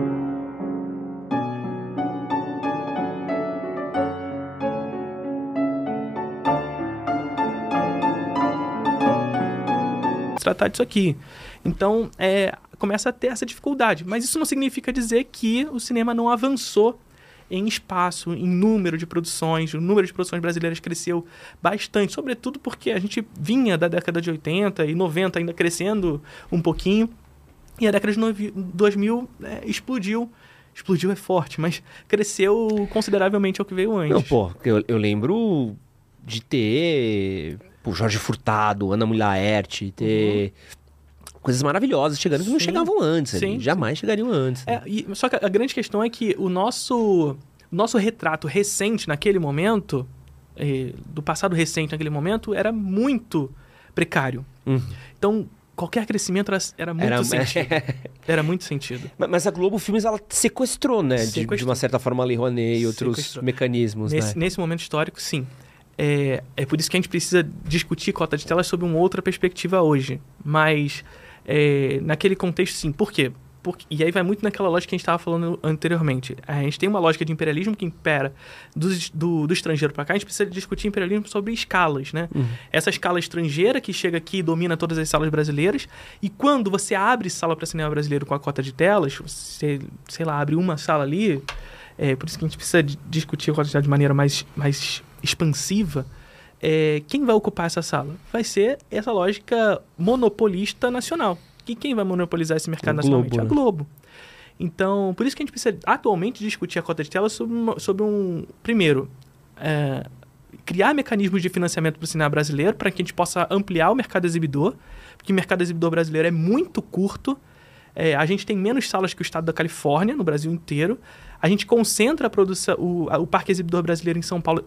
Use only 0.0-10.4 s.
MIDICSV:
0, 0, Header, 1, 2, 480
1, 0, Start_track
1, 0, Tempo, 701754
1, 893, Time_signature, 4, 2, 24, 8
1, 894, Tempo, 665188
1, 2814, Tempo, 630915
1, 5694, Tempo, 661521
1, 7598, End_track
2, 0, Start_track
2, 0, Title_t, "Upright piano"
2, 0, Program_c, 0, 0
2, 0, Control_c, 0, 64, 127
2, 0, Note_on_c, 0, 37, 48
2, 0, Note_on_c, 0, 42, 55
2, 0, Note_on_c, 0, 54, 43
2, 0, Note_on_c, 0, 56, 38
2, 0, Note_on_c, 0, 61, 45
2, 0, Note_on_c, 0, 66, 66
2, 0, Note_on_c, 0, 68, 69
2, 0, Note_on_c, 0, 70, 71
2, 0, Note_on_c, 0, 72, 79
2, 408, Note_off_c, 0, 54, 0
2, 408, Note_on_c, 0, 54, 34
2, 409, Note_off_c, 0, 61, 0
2, 410, Note_off_c, 0, 56, 0
2, 410, Note_on_c, 0, 56, 31
2, 419, Note_on_c, 0, 61, 40
2, 623, Note_off_c, 0, 68, 0
2, 793, Note_off_c, 0, 54, 0
2, 794, Note_off_c, 0, 56, 0
2, 800, Note_off_c, 0, 61, 0
2, 861, Note_off_c, 0, 42, 0
2, 865, Note_off_c, 0, 37, 0
2, 895, Note_on_c, 0, 80, 74
2, 898, Note_on_c, 0, 47, 50
2, 903, Note_on_c, 0, 74, 56
2, 904, Control_c, 0, 64, 0
2, 907, Note_off_c, 0, 70, 0
2, 908, Note_off_c, 0, 66, 0
2, 910, Note_off_c, 0, 72, 0
2, 1026, Control_c, 0, 64, 127
2, 1132, Note_on_c, 0, 54, 41
2, 1368, Note_on_c, 0, 62, 48
2, 1379, Note_on_c, 0, 78, 77
2, 1396, Note_off_c, 0, 80, 0
2, 1612, Note_on_c, 0, 81, 78
2, 1619, Note_on_c, 0, 66, 43
2, 1627, Note_off_c, 0, 78, 0
2, 1837, Note_off_c, 0, 74, 0
2, 1844, Note_off_c, 0, 62, 0
2, 1849, Note_on_c, 0, 80, 78
2, 1853, Note_on_c, 0, 74, 61
2, 1854, Note_on_c, 0, 62, 46
2, 1864, Note_off_c, 0, 81, 0
2, 2013, Note_off_c, 0, 80, 0
2, 2024, Note_on_c, 0, 80, 59
2, 2069, Note_off_c, 0, 54, 0
2, 2084, Note_on_c, 0, 78, 68
2, 2088, Note_off_c, 0, 80, 0
2, 2097, Note_on_c, 0, 54, 44
2, 2321, Note_on_c, 0, 76, 71
2, 2325, Note_off_c, 0, 62, 0
2, 2336, Note_on_c, 0, 62, 41
2, 2339, Note_off_c, 0, 78, 0
2, 2339, Note_on_c, 0, 69, 46
2, 2548, Note_off_c, 0, 66, 0
2, 2573, Note_on_c, 0, 66, 45
2, 2657, Note_off_c, 0, 74, 0
2, 2660, Note_off_c, 0, 76, 0
2, 2668, Note_on_c, 0, 74, 66
2, 2785, Note_off_c, 0, 69, 0
2, 2787, Note_off_c, 0, 47, 0
2, 2790, Note_off_c, 0, 54, 0
2, 2791, Note_off_c, 0, 74, 0
2, 2795, Note_on_c, 0, 78, 87
2, 2797, Note_off_c, 0, 62, 0
2, 2803, Note_on_c, 0, 69, 55
2, 2805, Note_off_c, 0, 66, 0
2, 2810, Note_on_c, 0, 42, 49
2, 2810, Note_on_c, 0, 73, 61
2, 2825, Control_c, 0, 64, 0
2, 2978, Control_c, 0, 64, 127
2, 3064, Note_on_c, 0, 49, 50
2, 3298, Note_on_c, 0, 80, 66
2, 3301, Note_off_c, 0, 73, 0
2, 3302, Note_on_c, 0, 57, 48
2, 3312, Note_on_c, 0, 73, 54
2, 3313, Note_off_c, 0, 78, 0
2, 3544, Note_on_c, 0, 66, 50
2, 3754, Note_off_c, 0, 69, 0
2, 3755, Note_off_c, 0, 80, 0
2, 3782, Note_on_c, 0, 61, 52
2, 3999, Note_off_c, 0, 49, 0
2, 4020, Note_on_c, 0, 49, 47
2, 4022, Note_on_c, 0, 76, 66
2, 4229, Note_off_c, 0, 57, 0
2, 4233, Note_off_c, 0, 73, 0
2, 4242, Note_off_c, 0, 76, 0
2, 4255, Note_on_c, 0, 78, 58
2, 4256, Note_on_c, 0, 57, 50
2, 4462, Note_off_c, 0, 66, 0
2, 4475, Note_off_c, 0, 78, 0
2, 4480, Note_on_c, 0, 81, 55
2, 4481, Note_on_c, 0, 66, 52
2, 4691, Note_off_c, 0, 81, 0
2, 4695, Note_off_c, 0, 42, 0
2, 4695, Note_off_c, 0, 61, 0
2, 4703, Note_off_c, 0, 49, 0
2, 4703, Note_on_c, 0, 81, 93
2, 4711, Note_off_c, 0, 57, 0
2, 4714, Note_off_c, 0, 66, 0
2, 4715, Note_on_c, 0, 38, 62
2, 4720, Note_on_c, 0, 74, 67
2, 4720, Note_on_c, 0, 77, 63
2, 4738, Control_c, 0, 64, 0
2, 4870, Control_c, 0, 64, 127
2, 4959, Note_on_c, 0, 45, 59
2, 5164, Note_off_c, 0, 77, 0
2, 5175, Note_on_c, 0, 77, 81
2, 5192, Note_on_c, 0, 50, 56
2, 5208, Note_off_c, 0, 81, 0
2, 5407, Note_on_c, 0, 81, 90
2, 5417, Note_off_c, 0, 77, 0
2, 5443, Note_on_c, 0, 57, 57
2, 5652, Note_off_c, 0, 81, 0
2, 5658, Note_off_c, 0, 74, 0
2, 5661, Note_on_c, 0, 80, 93
2, 5683, Note_on_c, 0, 53, 54
2, 5687, Note_on_c, 0, 77, 69
2, 5688, Note_on_c, 0, 74, 63
2, 5887, Note_on_c, 0, 81, 93
2, 5896, Note_off_c, 0, 45, 0
2, 5918, Note_on_c, 0, 45, 50
2, 5919, Note_off_c, 0, 80, 0
2, 6131, Note_on_c, 0, 83, 96
2, 6132, Note_off_c, 0, 50, 0
2, 6154, Note_off_c, 0, 74, 0
2, 6155, Note_off_c, 0, 81, 0
2, 6157, Note_off_c, 0, 77, 0
2, 6164, Note_on_c, 0, 50, 54
2, 6165, Note_on_c, 0, 74, 67
2, 6168, Note_on_c, 0, 77, 75
2, 6377, Note_off_c, 0, 57, 0
2, 6409, Note_on_c, 0, 57, 53
2, 6491, Note_on_c, 0, 81, 89
2, 6522, Note_off_c, 0, 83, 0
2, 6602, Note_on_c, 0, 80, 100
2, 6612, Note_off_c, 0, 38, 0
2, 6614, Note_off_c, 0, 53, 0
2, 6618, Note_off_c, 0, 74, 0
2, 6619, Note_off_c, 0, 77, 0
2, 6619, Note_off_c, 0, 81, 0
2, 6621, Note_off_c, 0, 45, 0
2, 6631, Note_off_c, 0, 50, 0
2, 6640, Note_off_c, 0, 57, 0
2, 6640, Note_on_c, 0, 73, 69
2, 6640, Note_on_c, 0, 74, 74
2, 6643, Note_on_c, 0, 47, 62
2, 6656, Control_c, 0, 64, 0
2, 6780, Control_c, 0, 64, 127
2, 6843, Note_on_c, 0, 78, 85
2, 6869, Note_off_c, 0, 80, 0
2, 6887, Note_on_c, 0, 54, 58
2, 7086, Note_on_c, 0, 80, 91
2, 7109, Note_off_c, 0, 78, 0
2, 7115, Note_on_c, 0, 59, 59
2, 7327, Note_off_c, 0, 80, 0
2, 7345, Note_on_c, 0, 81, 90
2, 7362, Note_on_c, 0, 66, 57
2, 7580, Note_off_c, 0, 73, 0
2, 7580, Note_off_c, 0, 74, 0
2, 7581, Note_off_c, 0, 47, 0
2, 7585, Note_off_c, 0, 81, 0
2, 7592, Note_off_c, 0, 54, 0
2, 7595, Note_off_c, 0, 59, 0
2, 7598, Note_off_c, 0, 66, 0
2, 7598, End_track
0, 0, End_of_file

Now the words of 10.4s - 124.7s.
tratar disso aqui. Então é, começa a ter essa dificuldade. Mas isso não significa dizer que o cinema não avançou em espaço, em número de produções. O número de produções brasileiras cresceu bastante, sobretudo porque a gente vinha da década de 80 e 90 ainda crescendo um pouquinho. E a década de novi- 2000 é, explodiu. Explodiu é forte, mas cresceu consideravelmente ao que veio antes. Não, pô, eu, eu lembro de ter pô, Jorge Furtado, Ana Mulaerte, ter coisas maravilhosas chegando que não chegavam antes. ali, Sim, jamais chegariam antes. né? É, e- só que a grande questão é que o nosso, nosso retrato recente naquele momento, eh, do passado recente naquele momento, era muito precário. Então, qualquer crescimento era, era muito Era- sentido. Era muito sentido. Ma- Mas a Globo Filmes, ela sequestrou, né? de- De, Sequestrou. uma certa forma a Lei Rouanet e outros Sequestrou. mecanismos, Nesse, né? nesse momento histórico, sim. É, é por isso que a gente precisa discutir cota de telas sob uma outra perspectiva hoje. Mas É, naquele contexto, sim. Por quê? Porque, e aí vai muito naquela lógica que a gente estava falando anteriormente. A gente tem uma lógica de imperialismo que impera do, do, do estrangeiro para cá. A gente precisa discutir imperialismo sobre escalas, né? Uhum. Essa escala estrangeira que chega aqui e domina todas as salas brasileiras. E quando você abre sala para cinema brasileiro com a cota de telas, você, sei lá, abre uma sala ali. É, por isso que a gente precisa discutir a quantidade de maneira mais, mais expansiva. É, quem vai ocupar essa sala? Vai ser essa lógica monopolista nacional que quem vai monopolizar esse mercado o nacionalmente? Globo, né? A Globo. Então, por isso que a gente precisa atualmente discutir a cota de tela sobre, uma, sobre um. Primeiro, é, criar mecanismos de financiamento para o cinema brasileiro para que a gente possa ampliar o mercado exibidor, porque o mercado exibidor brasileiro é muito curto. É, a gente tem menos salas que o estado da Califórnia, no Brasil inteiro. A gente concentra a produção, o, a, o parque exibidor brasileiro em São Paulo.